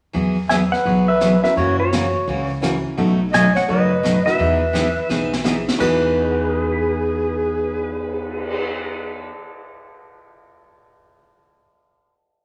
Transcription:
0.13 0.72 E2 medium
0.13 0.36 E3 medium
0.13 0.36 F#3 medium
0.13 0.36 B3 medium
0.13 0.36 F#4 medium
0.13 0.36 G#4 medium
0.13 brush sweep medium
0.13 kick soft
0.49 0.61 E3 medium
0.49 0.61 F#3 medium
0.49 0.61 B3 medium
0.49 0.62 F#4 medium
0.49 0.62 G#4 medium
0.49 0.60 E5 medium
0.49 0.56 G#5 loud
0.49 snare medium
0.49 hi-hat pedal medium
0.72 1.05 B4 medium
0.72 1.09 F#5 loud
0.72 snare soft
0.85 1.42 B1 medium
0.85 1.07 E3 soft
0.85 1.07 F#3 medium
0.85 1.07 B3 soft
0.85 1.08 F#4 medium
0.85 1.08 G#4 medium
0.85 brush sweep soft
0.85 kick soft
1.08 1.42 B4 medium
1.08 1.42 E5 medium
1.21 1.32 E3 medium
1.21 1.33 F#3 medium
1.21 1.33 B3 medium
1.21 1.33 F#4 medium
1.21 1.33 G#4 medium
1.21 snare medium
1.21 hi-hat pedal medium
1.42 1.89 C#4 medium
1.42 1.89 E4 medium
1.42 1.89 F#4 medium
1.42 1.90 A#4 medium
1.42 1.58 B4 medium
1.42 1.57 E5 medium
1.42 snare soft
1.56 2.14 F#2 medium
1.56 1.78 C#3 medium
1.56 1.79 E3 medium
1.56 1.79 A#3 medium
1.56 1.79 C#4 medium
1.56 1.79 F#4 medium
1.56 1.78 C#5 medium
1.56 brush sweep soft
1.56 kick soft
1.79 2.46 F#4 medium
1.79 2.46 C#5 medium
1.93 2.04 C#3 medium
1.93 2.04 E3 medium
1.93 2.04 A#3 medium
1.93 2.04 C#4 medium
1.93 2.05 F#4 medium
1.93 snare medium
1.93 hi-hat pedal soft
2.27 2.84 C#2 medium
2.27 2.49 C#3 medium
2.27 2.50 E3 medium
2.27 2.49 A#3 soft
2.27 2.50 C#4 medium
2.27 2.50 F#4 medium
2.27 brush sweep soft
2.27 kick soft
2.61 2.74 C#3 medium
2.61 2.74 E3 medium
2.61 2.74 A#3 medium
2.61 2.98 C#4 medium
2.61 2.75 C#4 medium
2.61 2.98 E4 soft
2.61 2.96 F#4 soft
2.61 2.75 F#4 medium
2.61 2.98 A#4 medium
2.61 snare medium
2.61 hi-hat pedal medium
2.97 3.55 B1 medium
2.97 3.19 B2 medium
2.97 3.19 F#3 medium
2.97 3.20 A3 medium
2.97 3.18 B3 medium
2.97 3.18 D#4 medium
2.97 3.20 D#4 medium
2.97 3.18 F#4 medium
2.97 3.20 F#4 medium
2.97 3.18 A4 medium
2.97 brush sweep soft
2.97 kick soft
3.32 3.45 B2 medium
3.32 3.45 F#3 medium
3.32 3.45 A3 medium
3.32 3.45 D#4 medium
3.32 3.45 F#4 medium
3.32 3.56 D#5 medium
3.32 3.57 G#5 loud
3.32 snare medium
3.32 hi-hat pedal medium
3.55 3.68 C#5 medium
3.55 3.70 F#5 loud
3.55 snare soft
3.68 4.25 F#1 medium
3.68 3.90 B2 soft
3.68 3.90 F#3 medium
3.68 3.90 A3 medium
3.68 3.90 D#4 medium
3.68 3.91 F#4 medium
3.68 4.22 B4 medium
3.68 4.25 D#5 medium
3.68 brush sweep soft
3.68 kick soft
4.03 4.15 B2 medium
4.03 4.15 F#3 medium
4.03 4.15 A3 medium
4.03 4.16 D#4 medium
4.03 4.16 F#4 medium
4.03 snare medium
4.03 hi-hat pedal medium
4.25 4.38 B3 medium
4.25 4.38 D#4 medium
4.25 4.38 E4 medium
4.25 4.38 F#4 medium
4.25 5.63 B4 medium
4.25 5.63 E5 medium
4.25 snare soft
4.38 4.96 E2 medium
4.38 4.60 E3 medium
4.38 4.61 B3 medium
4.38 4.61 D#4 medium
4.38 4.61 G#4 medium
4.38 brush sweep soft
4.38 kick soft
4.73 4.85 E3 medium
4.73 4.86 B3 medium
4.73 4.86 D#4 medium
4.73 4.86 G#4 medium
4.73 snare medium
4.73 hi-hat pedal medium
5.09 5.66 B1 medium
5.09 5.31 E3 soft
5.09 5.31 B3 medium
5.09 5.31 D#4 medium
5.09 5.31 G#4 medium
5.09 snare soft
5.33 snare medium
5.44 5.56 E3 medium
5.44 5.80 B3 medium
5.44 5.56 B3 medium
5.44 5.78 D#4 medium
5.44 5.56 D#4 medium
5.44 5.80 E4 medium
5.44 5.79 G#4 medium
5.44 5.57 G#4 medium
5.44 snare medium
5.44 hi-hat pedal medium
5.68 snare medium
5.78 9.30 E2 medium
5.78 9.27 E2 medium
5.78 9.29 E3 medium
5.78 9.30 E3 medium
5.78 9.31 B3 medium
5.78 9.31 D#4 medium
5.78 9.32 D#4 medium
5.78 9.31 F#4 medium
5.78 9.26 G#4 medium
5.78 9.32 G#4 medium
5.78 9.33 G#4 medium
5.78 9.27 B4 medium
5.78 kick medium
5.78 crash medium
6.03 cymbal swell soft
6.15 9.62 B4 soft
6.23 9.70 D#5 soft
6.31 9.78 F#5 soft
6.40 9.87 B5 soft
6.50 9.97 D#6 soft
6.61 10.08 F#6 soft
6.72 10.19 B6 soft

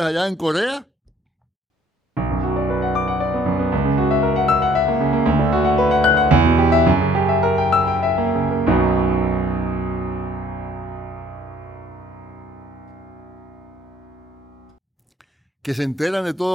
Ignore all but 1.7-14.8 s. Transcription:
2.17 3.68 B1 medium
2.30 2.51 F#2 soft
2.43 2.64 F#4 soft
2.56 2.77 D5 soft
2.70 2.90 B4 medium
2.82 3.03 F#5 medium
2.95 3.16 D6 medium
3.08 3.29 F#5 medium
3.20 3.41 D5 medium
3.34 3.54 B3 soft
3.46 3.67 F#2 medium
3.59 3.72 B3 medium
3.72 5.21 C#2 medium
3.85 4.05 C#3 medium
3.98 4.18 F#4 medium
4.11 4.31 E5 medium
4.23 4.43 A#4 medium
4.36 4.56 F#5 medium
4.48 4.69 E6 loud
4.62 4.82 F#5 medium
4.75 4.95 E5 medium
4.88 5.08 A#3 medium
5.00 5.20 C#3 medium
5.13 5.26 A#3 medium
5.26 6.28 D2 medium
5.39 5.60 D3 medium
5.53 5.73 F#4 medium
5.65 5.86 F#5 medium
5.78 5.99 B4 medium
5.91 6.12 F#5 medium
6.04 6.26 F#6 loud
6.17 6.31 F#5 medium
6.31 6.84 E2 loud
6.45 6.67 B2 medium
6.58 6.81 G4 medium
6.72 6.86 E5 medium
6.86 8.65 F#2 medium
7.00 7.23 C#3 medium
7.15 7.38 G4 medium
7.29 7.52 E5 medium
7.43 7.67 A#4 medium
7.58 7.82 G5 medium
7.72 7.98 E6 medium
7.87 8.13 G5 medium
8.03 8.29 E5 medium
8.18 8.45 A#3 medium
8.34 8.61 C#3 medium
8.51 8.68 A#3 medium
8.67 12.83 B1 medium
8.67 12.84 F#2 medium
8.67 12.84 F#3 medium
8.67 12.84 B3 medium
8.67 12.84 D#4 medium
8.67 12.85 F#4 medium

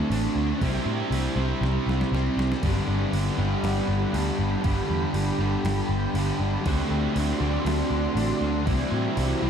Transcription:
0.00 0.60 D3 medium
0.00 0.61 A3 medium
0.00 0.61 C4 medium
0.00 0.11 D4 medium
0.00 0.62 F#4 medium
0.09 0.26 A1 medium
0.09 0.59 D3 medium
0.09 0.37 A3 medium
0.09 0.34 D4 medium
0.09 crash medium
0.35 0.51 D2 medium
0.35 0.61 A3 medium
0.35 0.59 D4 medium
0.60 0.77 C2 medium
0.60 1.10 C3 medium
0.60 2.62 C3 medium
0.60 0.88 G3 loud
0.60 2.63 G3 medium
0.60 2.63 C4 medium
0.60 0.84 C4 loud
0.60 2.64 E4 medium
0.60 2.65 G4 medium
0.60 kick loud
0.60 crash medium
0.86 1.02 A2 medium
0.86 1.13 G3 medium
0.86 1.13 C4 medium
1.11 1.27 C2 medium
1.11 1.62 C3 medium
1.11 1.39 G3 medium
1.11 1.35 C4 medium
1.11 crash medium
1.36 1.52 C2 medium
1.36 2.11 C3 medium
1.36 2.14 C4 medium
1.36 snare soft
1.40 2.13 G3 medium
1.61 1.77 C2 medium
1.61 snare medium
1.87 2.03 C2 medium
1.87 snare medium
2.01 snare medium
2.12 2.28 C2 medium
2.12 2.61 C3 medium
2.12 2.40 G3 medium
2.12 2.36 C4 medium
2.12 snare medium
2.37 2.53 C2 medium
2.37 2.65 G3 medium
2.37 2.61 C4 medium
2.37 snare medium
2.52 snare medium
2.62 2.79 G1 medium
2.62 3.11 G2 medium
2.62 6.65 G2 medium
2.62 6.64 D3 medium
2.62 2.89 D3 loud
2.62 6.66 G3 medium
2.62 2.87 G3 loud
2.62 6.67 B3 medium
2.62 6.67 D4 medium
2.62 6.63 G4 medium
2.62 6.67 G4 medium
2.62 4.63 F#5 medium
2.62 6.62 B5 medium
2.62 kick loud
2.62 crash medium
2.87 3.04 G1 medium
2.87 3.13 D3 medium
2.87 3.15 G3 medium
3.12 3.29 G1 medium
3.12 4.12 G2 medium
3.12 3.39 D3 medium
3.12 3.37 G3 medium
3.12 crash medium
3.37 3.54 G1 medium
3.37 4.11 G2 medium
3.37 4.13 D3 medium
3.37 4.15 G3 medium
3.37 snare soft
3.63 3.79 G1 medium
3.63 snare loud
3.63 crash medium
3.88 4.04 G1 medium
4.12 4.29 D2 loud
4.12 4.62 G2 medium
4.12 4.40 D3 medium
4.12 4.37 G3 medium
4.12 crash medium
4.39 4.55 G1 medium
4.39 4.63 D3 medium
4.39 4.64 G3 medium
4.63 4.80 G1 medium
4.63 5.12 G2 medium
4.63 4.90 D3 medium
4.63 4.87 G3 loud
4.63 6.64 G5 medium
4.63 kick loud
4.63 crash medium
4.88 5.05 E2 loud
4.88 5.13 D3 medium
4.88 5.15 G3 medium
5.13 5.30 G1 medium
5.13 5.64 G2 medium
5.13 5.41 D3 medium
5.13 5.38 G3 medium
5.13 crash medium
5.39 5.55 G1 medium
5.39 6.15 G2 medium
5.39 6.14 D3 medium
5.39 6.16 G3 medium
5.64 5.80 G1 medium
5.64 snare loud
5.64 crash medium
5.89 6.05 G1 medium
6.14 6.30 G1 medium
6.14 6.63 G2 medium
6.14 6.41 D3 medium
6.14 6.38 G3 medium
6.14 crash medium
6.39 6.56 G1 medium
6.39 6.63 D3 medium
6.39 6.64 G3 medium
6.64 6.82 D2 loud
6.64 7.15 D3 medium
6.64 8.66 D3 medium
6.64 6.92 A3 medium
6.64 8.67 A3 medium
6.64 8.67 C4 medium
6.64 6.89 D4 loud
6.64 8.64 F#4 medium
6.64 8.64 D5 medium
6.64 8.64 C6 medium
6.64 kick loud
6.64 crash medium
6.68 8.68 F#4 medium
6.90 7.06 D2 medium
6.90 7.17 A3 medium
6.90 7.18 D4 medium
7.16 7.32 D2 medium
7.16 7.66 D3 medium
7.16 7.43 A3 medium
7.16 7.40 D4 medium
7.16 crash medium
7.41 7.56 D2 medium
7.41 8.14 D3 medium
7.41 8.16 A3 medium
7.41 8.17 D4 medium
7.65 7.81 D2 medium
7.65 snare loud
7.65 crash medium
7.90 8.06 D2 medium
8.15 8.31 A1 medium
8.15 8.65 D3 medium
8.15 8.42 A3 medium
8.15 8.39 D4 medium
8.15 crash medium
8.40 8.68 D2 medium
8.40 8.66 A3 medium
8.40 8.64 D4 medium
8.64 8.82 C2 medium
8.64 9.15 C3 medium
8.64 9.50 C3 medium
8.64 9.50 E3 medium
8.64 8.95 G3 loud
8.64 9.50 G3 medium
8.64 9.50 E4 medium
8.64 9.50 C5 medium
8.64 9.50 B5 medium
8.64 kick loud
8.64 crash medium
8.68 9.50 C4 medium
8.68 8.91 C4 loud
8.68 9.50 E4 medium
8.92 9.07 A2 medium
8.92 9.18 C4 medium
8.96 9.17 G3 medium
9.16 9.33 C2 loud
9.16 9.50 C3 medium
9.16 9.43 G3 medium
9.16 9.40 C4 medium
9.16 crash medium
9.41 9.50 C2 medium
9.41 9.50 C3 medium
9.41 9.50 G3 medium
9.41 9.50 C4 medium

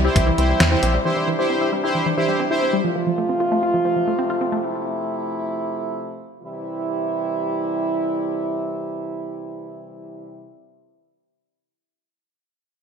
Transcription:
0.00 2.81 C3 medium
0.00 2.81 E3 medium
0.00 2.81 G3 medium
0.00 1.03 E4 medium
0.04 0.27 E4 medium
0.04 0.10 E4 medium
0.04 0.27 G4 medium
0.04 0.27 C5 loud
0.16 0.31 C2 loud
0.16 0.22 E3 medium
0.16 kick medium
0.16 closed hi-hat medium
0.27 0.33 E3 medium
0.38 0.54 C2 loud
0.38 0.44 E3 medium
0.38 0.61 E4 medium
0.38 0.61 G4 medium
0.38 0.61 C5 medium
0.38 closed hi-hat medium
0.49 0.55 G3 medium
0.60 0.76 E2 loud
0.60 0.66 C4 medium
0.60 snare loud
0.60 closed hi-hat medium
0.72 0.95 E4 medium
0.72 0.77 E4 medium
0.72 0.95 G4 medium
0.72 0.94 C5 loud
0.83 0.99 A#1 medium
0.83 0.89 C4 medium
0.83 closed hi-hat medium
0.94 1.00 G3 medium
1.05 1.11 E3 medium
1.05 2.83 D4 medium
1.05 1.28 E4 medium
1.05 1.28 G4 medium
1.05 1.28 C5 loud
1.16 1.22 E3 medium
1.28 1.33 E3 medium
1.39 1.45 G3 medium
1.39 1.69 E4 medium
1.39 1.69 G4 medium
1.39 1.69 C5 loud
1.50 1.56 C4 medium
1.61 1.67 E4 medium
1.72 1.78 G3 medium
1.84 2.06 E4 medium
1.84 1.89 E4 medium
1.84 2.06 G4 medium
1.84 2.06 C5 loud
1.95 2.01 E3 medium
2.06 2.12 E3 medium
2.17 2.23 E3 medium
2.17 2.40 E4 medium
2.17 2.40 G4 medium
2.17 2.40 C5 loud
2.28 2.34 G3 medium
2.40 2.45 C4 medium
2.51 2.56 E4 medium
2.51 2.74 E4 medium
2.51 2.74 G4 medium
2.51 2.74 C5 loud
2.62 2.68 C4 medium
2.73 2.79 G3 medium
2.84 6.25 C3 medium
2.84 2.90 F3 medium
2.84 6.25 F3 medium
2.84 6.25 A3 medium
2.84 4.62 F4 medium
2.96 3.01 F3 medium
3.07 3.12 F3 medium
3.18 3.24 A3 medium
3.29 3.35 C4 medium
3.40 3.46 F4 medium
3.52 3.57 A3 medium
3.63 3.69 F4 medium
3.74 3.80 F3 medium
3.85 3.91 F3 medium
3.96 4.02 F3 medium
4.08 4.13 A3 medium
4.19 4.24 C4 medium
4.30 4.36 F4 medium
4.41 4.47 C4 medium
4.52 4.58 A3 medium
4.64 6.25 E4 medium
6.42 10.51 C3 medium
6.42 10.51 E3 medium
6.42 10.51 G3 medium
6.42 10.51 E4 medium

